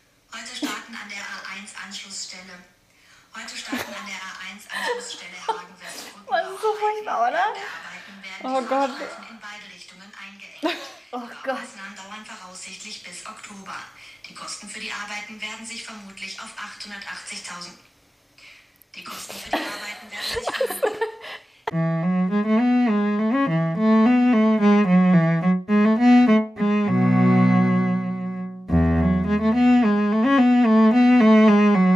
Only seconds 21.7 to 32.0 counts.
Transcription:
\new Staff \with { instrumentName = "Cello" } { \clef bass \time 6/8 \key fis \dorian \tempo 4. = 70 << { e8 fis8 gis16 a16 b8 gis8 a16 cis'16 | e8 a8 b8 a8 gis8 fis8 | e8 fis8 gis16 a16 b8 a8 gis8 | fis2~ fis8 r8 |
e,8 fis8 gis16 a16 b8 gis8 a16 cis'16 | b8 a8 b8 a8 gis8 fis8 | } \\ { r2. | r2. | r2. | b,4. r4. |
r2. | r2. | } >> }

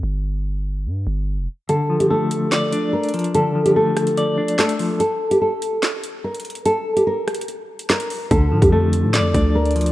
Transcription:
<<
  \new Staff \with { instrumentName = "Nylon-string guitar" } { \time 4/4 \key d \minor \tempo 4 = 145 r1 | a'8. g'16 a'2 bes'4 | a'8. g'16 a'2 a'4 | a'8. g'16 a'2 bes'4 |
a'8. g'16 bes'2 bes'4 | a'8. g'16 a'2 bes'4 | }
  \new Staff \with { instrumentName = "Clean electric guitar" } { \time 4/4 \key d \minor r1 | d8 f8 a4 d''8 d'4 f8 | d8 f8 a4 d''8 d'8 a8 f8 | r1 |
r1 | d8 f8 a4 d''8 d'4 f8 | }
  \new Staff \with { instrumentName = "808-style bass" } { \clef bass \time 4/4 \key d \minor g,,2 g,8 g,,8. f,,16 r8 | r1 | r1 | r1 |
r1 | d,8 a,16 f,4 a,16. f,16. d,4. | }
  \new DrumStaff \with { instrumentName = "Drums" } \drummode { \time 4/4 r4 r4 r4 r4 | hh8. hh16 r8 hh8 <hc hh sn>8 hh8 r16 hh32 hh32 hh32 hh32 hh16 | hh8. hh16 r8 <hh ss>16 hh16 hh8. hh16 <hc sn>16 hh16 hho8 | hh8. hh16 r8 hh8 <hc hh sn>8 hh8 r16 hh32 hh32 hh32 hh32 hh16 |
hh8. hh16 \tuplet 3/2 { r16 r16 r16 <hh ss>16 hh16 hh16 } hh8. hh16 <hc sn>16 hh16 hho8 | <hh bd>8. <hh bd>16 r8 hh8 <hc hh sn>8 <hh bd>8 r16 hh32 hh32 hh32 hh32 hh16 | }
>>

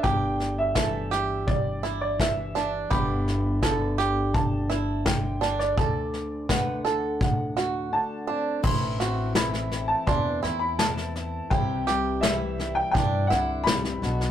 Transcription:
<<
  \new Staff \with { instrumentName = "Upright piano" } { \time 4/4 \key a \dorian \tempo 4 = 84 g''8. e''16 e''4 d''8. d''16 e''8. r16 | b''2 a''4 g''8. d''16~ | d''4 fis''4 fis''4 a''4 | c'''4 b''8. a''16 c'''8. b''16 a''4 |
g''4 e''8. g''16 g''8 fis''8 b''4 | }
  \new Staff \with { instrumentName = "Five-string banjo" } { \time 4/4 \key a \dorian g'4 a'8 g'4 e'4 d'8 | g'4 a'8 g'4 e'4 d'8 | a'4 b'8 a'4 fis'4 d'8 | e'8 fis'8 e'4 d'8 e'4 r8 |
e'8 g'8 e'4 d'8 e'4 r8 | }
  \new Staff \with { instrumentName = "Steel-string acoustic guitar" } { \time 4/4 \key a \dorian r1 | r1 | r1 | <a, e a c' e'>4 <e c' e'>8 <a c' e'>8 <e a c' e'>8 <a c' e'>8 <e a c'>4 |
<c e g c' e'>4 <e g e'>8 <g c' e'>8 <e g c' e'>8 <g c' e'>8 <e g c' e'>8 <b, fis b d' fis'>8 | }
  \new Staff \with { instrumentName = "Steel-string acoustic guitar" } { \clef bass \time 4/4 \key a \dorian << { r4 g2~ g8 d'8 | <d b d' e'>4 b2. | r4 a2~ a8 c'8 | e'8 c'4 e'4 e'8 e'8 e'8 |
g'8 g4 e'2 fis'8 | } \\ { <g, d>4 e4 g,4 e4 | g,4 d4 d,4 d4 | d,4 d4 a,4 d4 | a,4 e4 e,2 |
c4 e4 g,8 d8 c8 b,8 | } >> }
  \new Staff \with { instrumentName = "Upright bass" } { \clef bass \time 4/4 \key a \dorian g,,1 | g,,1 | d,2. r4 | a,,2 e,8 e,4. |
c,2 g,8 c,4 b,,8 | }
  \new DrumStaff \with { instrumentName = "Drums" } \drummode { \time 4/4 <bd sn>8 sn8 <bd sn>8 sn8 <bd sn>8 sn8 <bd sn>8 sn8 | <bd sn>8 sn8 <bd sn>8 sn8 <bd sn>8 sn8 <bd sn>8 sn16 sn16 | <bd sn>8 sn8 <bd sn>8 sn8 <bd sn>8 sn8 r4 | <cymc bd sn>8 sn8 sn16 sn16 sn8 <bd sn>8 sn8 sn16 sn16 sn8 |
<bd sn>8 sn8 sn8 sn8 <bd sn>8 sn8 sn16 sn16 sn16 sn16 | }
>>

